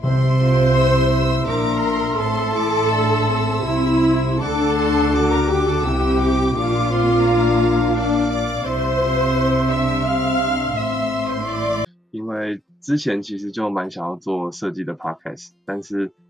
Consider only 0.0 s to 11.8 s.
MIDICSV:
0, 0, Header, 1, 10, 480
1, 0, Start_track
1, 0, Tempo, 718563
1, 24, Time_signature, 3, 2, 24, 8
1, 1944, Tempo, 743494
1, 3384, Tempo, 700935
1, 7977, End_track
2, 0, Start_track
2, 0, Title_t, "Violin section"
2, 0, Program_c, 0, 48
2, 32, Note_on_c, 0, 84, 78
2, 488, Note_off_c, 0, 84, 0
2, 514, Note_on_c, 0, 88, 76
2, 748, Note_off_c, 0, 88, 0
2, 755, Note_on_c, 0, 88, 81
2, 981, Note_off_c, 0, 88, 0
2, 986, Note_on_c, 0, 86, 79
2, 1213, Note_on_c, 0, 84, 79
2, 1216, Note_off_c, 0, 86, 0
2, 1445, Note_off_c, 0, 84, 0
2, 1453, Note_on_c, 0, 84, 83
2, 1693, Note_off_c, 0, 84, 0
2, 1702, Note_on_c, 0, 86, 75
2, 1944, Note_off_c, 0, 86, 0
2, 1944, Note_on_c, 0, 88, 78
2, 2912, Note_off_c, 0, 88, 0
2, 2918, Note_on_c, 0, 86, 73
2, 3149, Note_off_c, 0, 86, 0
2, 3155, Note_on_c, 0, 84, 78
2, 3381, Note_off_c, 0, 84, 0
2, 3386, Note_on_c, 0, 86, 79
2, 3872, Note_off_c, 0, 86, 0
2, 3877, Note_on_c, 0, 88, 79
2, 4107, Note_on_c, 0, 86, 80
2, 4117, Note_off_c, 0, 88, 0
2, 4349, Note_off_c, 0, 86, 0
2, 4362, Note_on_c, 0, 86, 80
2, 4596, Note_off_c, 0, 86, 0
2, 4598, Note_on_c, 0, 84, 80
2, 4828, Note_on_c, 0, 82, 81
2, 4836, Note_off_c, 0, 84, 0
2, 5311, Note_off_c, 0, 82, 0
2, 5314, Note_on_c, 0, 86, 75
2, 5784, Note_off_c, 0, 86, 0
2, 5796, Note_on_c, 0, 84, 77
2, 7977, Note_off_c, 0, 84, 0
2, 7977, End_track
3, 0, Start_track
3, 0, Title_t, "Flute"
3, 0, Program_c, 1, 73
3, 21, Note_on_c, 1, 84, 90
3, 2909, Note_on_c, 1, 86, 89
3, 2919, Note_off_c, 1, 84, 0
3, 5597, Note_off_c, 1, 86, 0
3, 5803, Note_on_c, 1, 84, 87
3, 7212, Note_off_c, 1, 84, 0
3, 7237, Note_on_c, 1, 84, 76
3, 7977, Note_off_c, 1, 84, 0
3, 7977, End_track
4, 0, Start_track
4, 0, Title_t, "Violin section"
4, 0, Program_c, 2, 48
4, 17, Note_on_c, 2, 84, 106
4, 952, Note_off_c, 2, 84, 0
4, 991, Note_on_c, 2, 82, 95
4, 1463, Note_off_c, 2, 82, 0
4, 1463, Note_on_c, 2, 81, 106
4, 2399, Note_off_c, 2, 81, 0
4, 2415, Note_on_c, 2, 76, 92
4, 2895, Note_on_c, 2, 81, 108
4, 2910, Note_off_c, 2, 76, 0
4, 3484, Note_off_c, 2, 81, 0
4, 3511, Note_on_c, 2, 82, 85
4, 3630, Note_off_c, 2, 82, 0
4, 3631, Note_on_c, 2, 79, 89
4, 3751, Note_off_c, 2, 79, 0
4, 3759, Note_on_c, 2, 81, 83
4, 3873, Note_on_c, 2, 79, 98
4, 3875, Note_off_c, 2, 81, 0
4, 4360, Note_off_c, 2, 79, 0
4, 4363, Note_on_c, 2, 77, 102
4, 5299, Note_off_c, 2, 77, 0
4, 5324, Note_on_c, 2, 74, 87
4, 5551, Note_on_c, 2, 86, 90
4, 5559, Note_off_c, 2, 74, 0
4, 5783, Note_on_c, 2, 84, 97
4, 5792, Note_off_c, 2, 86, 0
4, 6506, Note_off_c, 2, 84, 0
4, 6515, Note_on_c, 2, 88, 93
4, 6755, Note_off_c, 2, 88, 0
4, 6757, Note_on_c, 2, 89, 99
4, 7236, Note_off_c, 2, 89, 0
4, 7241, Note_on_c, 2, 88, 90
4, 7585, Note_off_c, 2, 88, 0
4, 7593, Note_on_c, 2, 84, 75
4, 7702, Note_on_c, 2, 86, 90
4, 7708, Note_off_c, 2, 84, 0
4, 7977, Note_off_c, 2, 86, 0
4, 7977, End_track
5, 0, Start_track
5, 0, Title_t, "Oboe"
5, 0, Program_c, 3, 68
5, 26, Note_on_c, 3, 76, 84
5, 2886, Note_off_c, 3, 76, 0
5, 2922, Note_on_c, 3, 78, 80
5, 4149, Note_off_c, 3, 78, 0
5, 4369, Note_on_c, 3, 77, 83
5, 5772, Note_off_c, 3, 77, 0
5, 5794, Note_on_c, 3, 76, 87
5, 7207, Note_off_c, 3, 76, 0
5, 7233, Note_on_c, 3, 76, 79
5, 7977, Note_off_c, 3, 76, 0
5, 7977, End_track
6, 0, Start_track
6, 0, Title_t, "Viola section"
6, 0, Program_c, 4, 48
6, 19, Note_on_c, 4, 72, 114
6, 952, Note_off_c, 4, 72, 0
6, 978, Note_on_c, 4, 70, 107
6, 1447, Note_off_c, 4, 70, 0
6, 1450, Note_on_c, 4, 69, 122
6, 2405, Note_on_c, 4, 64, 114
6, 2412, Note_off_c, 4, 69, 0
6, 2901, Note_on_c, 4, 69, 120
6, 2905, Note_off_c, 4, 64, 0
6, 3487, Note_off_c, 4, 69, 0
6, 3502, Note_on_c, 4, 70, 100
6, 3616, Note_on_c, 4, 67, 103
6, 3626, Note_off_c, 4, 70, 0
6, 3743, Note_off_c, 4, 67, 0
6, 3747, Note_on_c, 4, 69, 99
6, 3863, Note_on_c, 4, 67, 110
6, 3869, Note_off_c, 4, 69, 0
6, 4345, Note_on_c, 4, 65, 122
6, 4354, Note_off_c, 4, 67, 0
6, 5309, Note_off_c, 4, 65, 0
6, 5314, Note_on_c, 4, 62, 101
6, 5553, Note_on_c, 4, 74, 96
6, 5555, Note_off_c, 4, 62, 0
6, 5787, Note_on_c, 4, 72, 120
6, 5788, Note_off_c, 4, 74, 0
6, 6506, Note_on_c, 4, 76, 103
6, 6508, Note_off_c, 4, 72, 0
6, 6751, Note_off_c, 4, 76, 0
6, 6751, Note_on_c, 4, 77, 112
6, 7233, Note_off_c, 4, 77, 0
6, 7233, Note_on_c, 4, 76, 92
6, 7588, Note_off_c, 4, 76, 0
6, 7592, Note_on_c, 4, 72, 79
6, 7699, Note_on_c, 4, 74, 96
6, 7708, Note_off_c, 4, 72, 0
6, 7977, Note_off_c, 4, 74, 0
6, 7977, End_track
7, 0, Start_track
7, 0, Title_t, "French horn section"
7, 0, Program_c, 5, 60
7, 26, Note_on_c, 5, 67, 90
7, 254, Note_off_c, 5, 67, 0
7, 282, Note_on_c, 5, 65, 91
7, 517, Note_off_c, 5, 65, 0
7, 519, Note_on_c, 5, 64, 93
7, 982, Note_on_c, 5, 62, 81
7, 986, Note_off_c, 5, 64, 0
7, 1454, Note_on_c, 5, 60, 81
7, 1459, Note_off_c, 5, 62, 0
7, 1694, Note_off_c, 5, 60, 0
7, 1704, Note_on_c, 5, 64, 84
7, 1940, Note_off_c, 5, 64, 0
7, 1952, Note_on_c, 5, 62, 89
7, 2183, Note_off_c, 5, 62, 0
7, 2184, Note_on_c, 5, 60, 77
7, 2419, Note_off_c, 5, 60, 0
7, 2427, Note_on_c, 5, 60, 85
7, 2901, Note_on_c, 5, 62, 90
7, 2906, Note_off_c, 5, 60, 0
7, 3369, Note_off_c, 5, 62, 0
7, 3376, Note_on_c, 5, 66, 101
7, 3860, Note_on_c, 5, 64, 85
7, 3866, Note_off_c, 5, 66, 0
7, 4348, Note_on_c, 5, 62, 90
7, 4353, Note_off_c, 5, 64, 0
7, 4588, Note_on_c, 5, 60, 83
7, 4594, Note_off_c, 5, 62, 0
7, 4830, Note_on_c, 5, 62, 97
7, 4831, Note_off_c, 5, 60, 0
7, 5681, Note_off_c, 5, 62, 0
7, 5797, Note_on_c, 5, 64, 81
7, 6029, Note_off_c, 5, 64, 0
7, 6034, Note_on_c, 5, 65, 82
7, 6266, Note_on_c, 5, 64, 79
7, 6267, Note_off_c, 5, 65, 0
7, 6501, Note_on_c, 5, 62, 67
7, 6504, Note_off_c, 5, 64, 0
7, 6744, Note_off_c, 5, 62, 0
7, 6761, Note_on_c, 5, 60, 74
7, 6990, Note_on_c, 5, 62, 77
7, 6998, Note_off_c, 5, 60, 0
7, 7232, Note_off_c, 5, 62, 0
7, 7237, Note_on_c, 5, 60, 69
7, 7698, Note_on_c, 5, 64, 74
7, 7707, Note_off_c, 5, 60, 0
7, 7977, Note_off_c, 5, 64, 0
7, 7977, End_track
8, 0, Start_track
8, 0, Title_t, "Cello section"
8, 0, Program_c, 6, 48
8, 25, Note_on_c, 6, 48, 86
8, 955, Note_off_c, 6, 48, 0
8, 979, Note_on_c, 6, 46, 78
8, 1449, Note_on_c, 6, 45, 82
8, 1458, Note_off_c, 6, 46, 0
8, 2392, Note_off_c, 6, 45, 0
8, 2411, Note_on_c, 6, 48, 78
8, 2899, Note_off_c, 6, 48, 0
8, 2902, Note_on_c, 6, 50, 89
8, 3861, Note_on_c, 6, 48, 87
8, 3865, Note_off_c, 6, 50, 0
8, 4349, Note_on_c, 6, 46, 91
8, 4353, Note_off_c, 6, 48, 0
8, 5762, Note_off_c, 6, 46, 0
8, 5789, Note_on_c, 6, 48, 80
8, 7205, Note_off_c, 6, 48, 0
8, 7233, Note_on_c, 6, 45, 72
8, 7977, Note_off_c, 6, 45, 0
8, 7977, End_track
9, 0, Start_track
9, 0, Title_t, "Timpani"
9, 0, Program_c, 7, 47
9, 23, Note_on_c, 7, 48, 93
9, 719, Note_off_c, 7, 48, 0
9, 7977, End_track
10, 0, Start_track
10, 0, Title_t, "Double bass section"
10, 0, Program_c, 8, 48
10, 31, Note_on_c, 8, 36, 84
10, 958, Note_off_c, 8, 36, 0
10, 991, Note_on_c, 8, 34, 80
10, 1462, Note_on_c, 8, 33, 80
10, 1464, Note_off_c, 8, 34, 0
10, 2399, Note_off_c, 8, 33, 0
10, 2413, Note_on_c, 8, 36, 73
10, 2900, Note_off_c, 8, 36, 0
10, 2914, Note_on_c, 8, 38, 87
10, 3872, Note_off_c, 8, 38, 0
10, 3872, Note_on_c, 8, 36, 77
10, 4359, Note_off_c, 8, 36, 0
10, 4362, Note_on_c, 8, 34, 85
10, 5769, Note_off_c, 8, 34, 0
10, 5797, Note_on_c, 8, 36, 75
10, 7209, Note_off_c, 8, 36, 0
10, 7244, Note_on_c, 8, 33, 66
10, 7977, Note_off_c, 8, 33, 0
10, 7977, End_track
0, 0, End_of_file